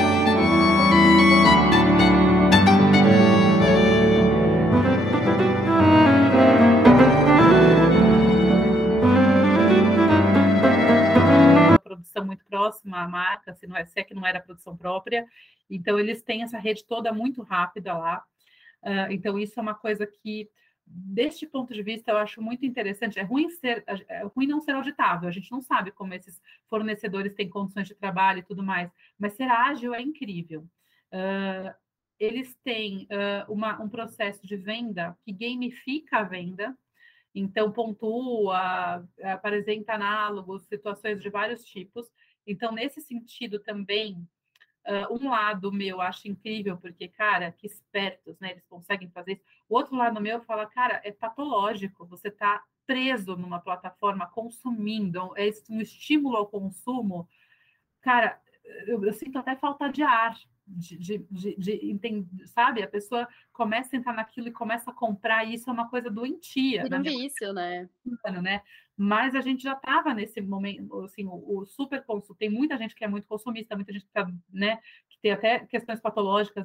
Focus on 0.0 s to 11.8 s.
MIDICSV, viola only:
0, 0, Header, 1, 2, 480
1, 0, Start_track
1, 0, Key_signature, 2, "major"
1, 0, Tempo, 534759
1, 343, Time_signature, 2, 2, 24, 8
1, 2745, Tempo, 542986
1, 4208, Key_signature, 1, "major"
1, 8025, Tempo, 532860
1, 10488, End_track
2, 0, Start_track
2, 0, Title_t, "Viola"
2, 0, Program_c, 0, 41
2, 0, Note_on_c, 0, 62, 45
2, 309, Note_off_c, 0, 62, 0
2, 353, Note_on_c, 0, 64, 54
2, 1307, Note_on_c, 0, 62, 59
2, 1320, Note_off_c, 0, 64, 0
2, 2252, Note_off_c, 0, 62, 0
2, 2258, Note_on_c, 0, 59, 56
2, 2744, Note_on_c, 0, 57, 55
2, 2757, Note_off_c, 0, 59, 0
2, 4027, Note_off_c, 0, 57, 0
2, 4219, Note_on_c, 0, 59, 61
2, 4320, Note_off_c, 0, 59, 0
2, 4326, Note_on_c, 0, 60, 57
2, 4396, Note_off_c, 0, 60, 0
2, 4575, Note_on_c, 0, 62, 58
2, 4621, Note_off_c, 0, 62, 0
2, 4694, Note_on_c, 0, 64, 58
2, 4740, Note_off_c, 0, 64, 0
2, 4805, Note_on_c, 0, 66, 64
2, 4875, Note_off_c, 0, 66, 0
2, 5048, Note_on_c, 0, 64, 66
2, 5166, Note_on_c, 0, 63, 84
2, 5179, Note_off_c, 0, 64, 0
2, 5400, Note_on_c, 0, 61, 74
2, 5413, Note_off_c, 0, 63, 0
2, 5633, Note_off_c, 0, 61, 0
2, 5640, Note_on_c, 0, 60, 78
2, 5865, Note_off_c, 0, 60, 0
2, 5871, Note_on_c, 0, 58, 82
2, 5942, Note_off_c, 0, 58, 0
2, 6099, Note_on_c, 0, 59, 94
2, 6147, Note_off_c, 0, 59, 0
2, 6219, Note_on_c, 0, 60, 78
2, 6289, Note_off_c, 0, 60, 0
2, 6462, Note_on_c, 0, 62, 78
2, 6567, Note_on_c, 0, 64, 86
2, 6581, Note_off_c, 0, 62, 0
2, 6682, Note_on_c, 0, 66, 73
2, 6695, Note_off_c, 0, 64, 0
2, 6930, Note_off_c, 0, 66, 0
2, 6934, Note_on_c, 0, 64, 56
2, 7040, Note_off_c, 0, 64, 0
2, 7046, Note_on_c, 0, 57, 58
2, 7765, Note_off_c, 0, 57, 0
2, 8020, Note_on_c, 0, 59, 76
2, 8138, Note_on_c, 0, 60, 64
2, 8151, Note_off_c, 0, 59, 0
2, 8390, Note_on_c, 0, 62, 63
2, 8403, Note_off_c, 0, 60, 0
2, 8501, Note_on_c, 0, 64, 73
2, 8514, Note_off_c, 0, 62, 0
2, 8618, Note_off_c, 0, 64, 0
2, 8623, Note_on_c, 0, 66, 68
2, 8696, Note_off_c, 0, 66, 0
2, 8867, Note_on_c, 0, 64, 65
2, 8973, Note_off_c, 0, 64, 0
2, 8979, Note_on_c, 0, 63, 74
2, 9051, Note_off_c, 0, 63, 0
2, 9211, Note_on_c, 0, 61, 72
2, 9283, Note_off_c, 0, 61, 0
2, 9467, Note_on_c, 0, 60, 75
2, 9539, Note_off_c, 0, 60, 0
2, 9695, Note_on_c, 0, 58, 74
2, 9767, Note_off_c, 0, 58, 0
2, 9938, Note_on_c, 0, 59, 88
2, 9987, Note_off_c, 0, 59, 0
2, 10052, Note_on_c, 0, 61, 81
2, 10306, Note_on_c, 0, 62, 78
2, 10319, Note_off_c, 0, 61, 0
2, 10420, Note_on_c, 0, 64, 86
2, 10434, Note_off_c, 0, 62, 0
2, 10488, Note_off_c, 0, 64, 0
2, 10488, End_track
0, 0, End_of_file